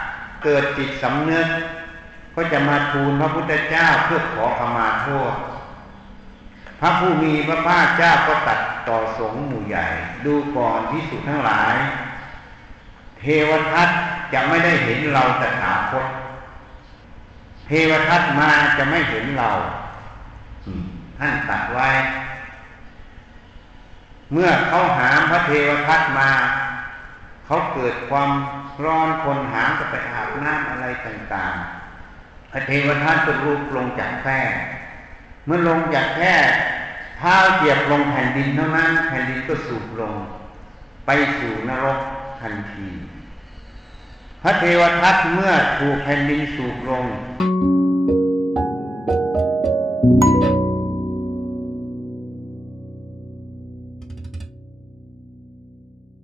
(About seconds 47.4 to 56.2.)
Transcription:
47.40 50.16 F#3 soft
47.40 49.59 C#6 medium
47.61 49.59 C#4 soft
48.08 49.06 A#4 soft
48.56 49.07 F#5 soft
48.56 49.04 G#5 soft
49.08 50.18 A#4 soft
49.08 49.33 F#5 medium
49.34 49.61 D#5 medium
49.64 50.21 C#5 soft
50.03 53.97 B1 soft
50.11 54.04 F#2 soft
50.18 54.11 F#3 soft
50.22 54.16 B5 medium
50.26 54.20 D#4 soft
50.34 54.28 B4 soft
50.42 54.36 C#5 soft

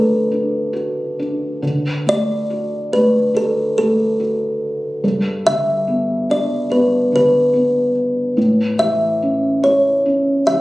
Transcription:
0.00 1.59 D3 medium
0.00 1.58 A3 soft
0.00 0.31 D4 soft
0.00 0.71 F#4 soft
0.00 1.16 A4 medium
0.31 1.18 D4 soft
0.73 1.59 F#4 medium
1.19 1.61 D4 medium
1.62 4.99 D3 medium
2.06 2.91 A3 soft
2.06 2.89 D5 medium
2.50 3.33 F#4 medium
2.92 3.77 A3 soft
2.92 3.32 B4 medium
3.34 4.18 F#4 soft
3.34 3.55 A4 medium
3.78 5.00 A3 soft
3.78 4.58 A4 medium
4.20 5.01 F#4 soft
5.04 8.33 G2 medium
5.46 7.08 D3 soft
5.46 6.32 E5 medium
5.88 6.69 B3 soft
6.30 7.91 D4 soft
6.30 6.73 D5 medium
6.70 7.52 B3 medium
6.70 6.90 B4 medium
7.12 8.33 D3 soft
7.12 7.93 B4 medium
7.54 8.35 B3 medium
8.37 10.60 A2 medium
8.79 10.44 E3 soft
8.79 9.66 E5 medium
9.22 10.04 C#4 soft
9.63 10.60 E4 soft
9.63 9.82 C#5 medium
10.06 10.60 C#4 medium
10.47 10.60 E3 soft
10.47 10.60 E5 loud

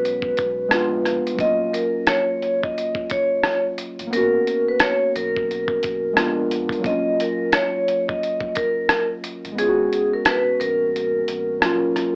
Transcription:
0.00 0.33 B1 medium
0.00 0.64 G#3 medium
0.00 0.66 B3 medium
0.00 0.68 C#4 medium
0.00 0.69 F#4 medium
0.00 1.35 B4 medium
0.05 closed hi-hat medium
0.22 kick medium
0.37 0.69 B1 medium
0.37 kick medium
0.37 closed hi-hat medium
0.68 1.21 A#1 medium
0.68 1.38 G#3 medium
0.68 1.38 B3 medium
0.68 1.39 D4 medium
0.68 cross-stick loud
0.68 closed hi-hat medium
0.73 1.40 F4 medium
1.05 cross-stick soft
1.05 closed hi-hat medium
1.26 1.38 E1 medium
1.26 closed hi-hat soft
1.34 4.05 F#3 medium
1.34 4.06 A#3 medium
1.38 1.70 D#1 loud
1.38 4.08 C#4 medium
1.38 1.70 D#5 loud
1.38 kick loud
1.38 closed hi-hat medium
1.44 4.10 F4 medium
1.73 2.04 A#4 medium
1.73 closed hi-hat medium
2.07 2.59 C#5 medium
2.07 cross-stick loud
2.07 closed hi-hat medium
2.42 3.06 F#1 medium
2.42 closed hi-hat soft
2.63 3.07 D#5 medium
2.63 kick medium
2.78 closed hi-hat medium
2.95 kick medium
3.10 3.42 F#1 medium
3.10 3.62 C#5 medium
3.10 kick medium
3.10 closed hi-hat medium
3.44 cross-stick loud
3.44 closed hi-hat medium
3.78 closed hi-hat medium
3.99 4.11 A1 medium
3.99 closed hi-hat soft
4.07 6.10 A#3 medium
4.07 6.11 B3 medium
4.13 4.43 G#1 loud
4.13 6.13 C#4 medium
4.13 4.64 A#4 medium
4.13 closed hi-hat medium
4.17 6.15 F#4 medium
4.47 closed hi-hat medium
4.68 4.80 B4 medium
4.80 5.11 C#5 medium
4.80 cross-stick loud
4.80 closed hi-hat medium
5.15 5.79 B1 medium
5.15 6.81 A#4 medium
5.15 closed hi-hat medium
5.36 kick medium
5.51 closed hi-hat medium
5.68 kick medium
5.83 6.14 B1 medium
5.83 kick medium
5.83 closed hi-hat medium
6.13 6.83 G#3 medium
6.13 6.84 B3 medium
6.13 6.84 D4 medium
6.13 cross-stick loud
6.17 6.67 A#1 loud
6.17 6.85 F4 medium
6.17 closed hi-hat medium
6.51 closed hi-hat medium
6.69 6.82 E1 medium
6.69 kick medium
6.69 closed hi-hat soft
6.79 9.50 F#3 medium
6.79 9.52 A#3 medium
6.84 7.16 D#1 loud
6.84 9.54 C#4 medium
6.84 7.16 D#5 medium
6.84 kick loud
6.84 closed hi-hat medium
6.89 9.55 F4 medium
7.20 7.50 A#4 medium
7.20 closed hi-hat medium
7.52 8.04 C#5 medium
7.52 cross-stick loud
7.52 closed hi-hat medium
7.88 8.51 F#1 medium
7.88 closed hi-hat medium
8.08 8.53 D#5 medium
8.08 kick medium
8.23 closed hi-hat medium
8.41 kick medium
8.55 8.87 F#1 medium
8.55 9.07 A#4 medium
8.55 kick medium
8.55 closed hi-hat medium
8.89 cross-stick loud
8.89 closed hi-hat medium
9.24 closed hi-hat medium
9.44 9.56 A1 medium
9.44 closed hi-hat soft
9.51 11.55 G#3 medium
9.51 11.56 B3 medium
9.58 9.89 G#1 loud
9.58 11.58 C#4 medium
9.58 9.67 F4 medium
9.58 10.09 G#4 loud
9.58 closed hi-hat medium
9.68 11.63 F#4 medium
9.93 closed hi-hat medium
10.13 10.25 A#4 medium
10.25 10.57 B4 medium
10.25 cross-stick loud
10.25 closed hi-hat medium
10.60 11.24 A#1 medium
10.60 12.15 A#4 medium
10.60 closed hi-hat soft
10.96 closed hi-hat medium
11.28 11.59 A#1 medium
11.28 closed hi-hat medium
11.60 11.81 D#1 loud
11.60 12.15 F#3 medium
11.60 12.15 A#3 medium
11.60 12.15 C#4 medium
11.60 cross-stick loud
11.60 closed hi-hat medium
11.65 12.15 F4 medium
11.83 11.95 F1 loud
11.96 12.15 E1 loud
11.96 cross-stick soft
11.96 closed hi-hat medium

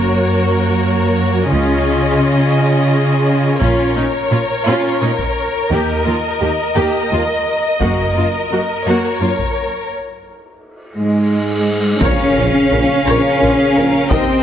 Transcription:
0.00 1.47 F#2 soft
0.00 1.47 A#3 soft
0.00 1.48 F#4 soft
0.00 1.47 A#4 soft
0.00 1.47 C#5 soft
1.50 2.17 C#2 soft
1.50 3.57 C#3 soft
1.50 3.57 C#4 soft
1.50 3.57 F4 soft
1.50 3.58 G#4 soft
1.50 3.62 D#5 soft
3.61 3.94 A#1 medium
3.61 3.69 A#2 soft
3.61 3.94 C#4 medium
3.61 3.94 F4 medium
3.61 7.78 A#4 soft
3.61 5.68 C#5 soft
3.61 taiko soft
3.96 4.04 A#2 soft
3.96 4.05 C#4 soft
3.96 4.04 D#4 soft
4.31 4.39 A#2 soft
4.31 4.40 C#4 soft
4.31 4.40 F4 soft
4.67 4.75 A#2 medium
4.67 5.00 C#4 medium
4.67 4.99 F4 medium
5.01 5.10 A#2 soft
5.01 5.09 C#4 soft
5.01 5.09 D#4 soft
5.18 taiko soft
5.71 6.04 D#2 soft
5.71 5.79 D#2 soft
5.71 6.04 A#3 soft
5.71 6.04 G4 soft
5.71 8.86 D#5 soft
6.06 6.14 D#2 soft
6.06 6.14 A#3 soft
6.06 6.14 F4 soft
6.40 6.49 D#2 soft
6.40 6.48 A#3 soft
6.40 6.48 G4 soft
6.76 6.84 D#2 soft
6.76 7.08 A#3 medium
6.76 7.08 G4 medium
7.11 7.19 D#2 soft
7.11 7.20 A#3 soft
7.11 7.20 F4 soft
7.80 8.14 F#1 soft
7.80 7.89 F#2 soft
7.80 8.14 A#3 soft
7.80 8.14 F#4 soft
7.80 9.87 A#4 soft
7.80 taiko soft
8.15 8.23 F#2 soft
8.15 8.24 A#3 soft
8.15 8.24 F4 soft
8.51 8.59 F#2 soft
8.51 8.60 A#3 soft
8.51 8.60 F#4 soft
8.85 8.93 F#2 soft
8.85 9.19 A#3 soft
8.85 9.18 F#4 soft
8.85 9.91 C#5 soft
9.20 9.28 F#2 soft
9.20 9.29 A#3 soft
9.20 9.29 F4 soft
9.39 taiko soft
9.91 cymbal swell soft
10.95 11.97 G#2 soft
10.95 11.97 G#3 soft
12.00 12.15 A#1 soft
12.00 12.10 A#1 soft
12.00 14.11 C#3 medium
12.00 14.07 C#4 medium
12.00 14.11 C#4 medium
12.00 12.34 A#4 soft
12.00 12.34 C#5 soft
12.00 14.07 F5 soft
12.00 taiko medium
12.00 impact medium
12.36 12.50 A#1 soft
12.36 12.45 A#1 soft
12.36 12.44 F4 soft
12.36 12.45 A#4 soft
12.71 12.85 A#1 soft
12.71 12.80 A#1 soft
12.71 12.80 A#4 soft
13.06 13.20 A#1 medium
13.06 13.14 A#1 medium
13.06 13.39 A#4 medium
13.06 13.39 A#4 soft
13.06 13.39 C#5 medium
13.41 13.55 A#1 soft
13.41 13.49 A#1 soft
13.41 13.50 F4 soft
13.41 13.76 G#4 soft
13.41 13.49 A#4 soft
13.75 13.90 A#1 soft
13.75 13.84 A#1 soft
13.75 13.84 A#4 soft
13.75 14.11 A#4 soft
14.10 14.25 D#2 medium
14.10 14.19 D#2 medium
14.10 14.42 C3 medium
14.10 14.42 C4 medium
14.10 14.42 A#4 soft
14.10 14.42 C5 soft
14.10 14.42 D#5 soft
14.10 14.42 G5 medium
14.10 taiko medium

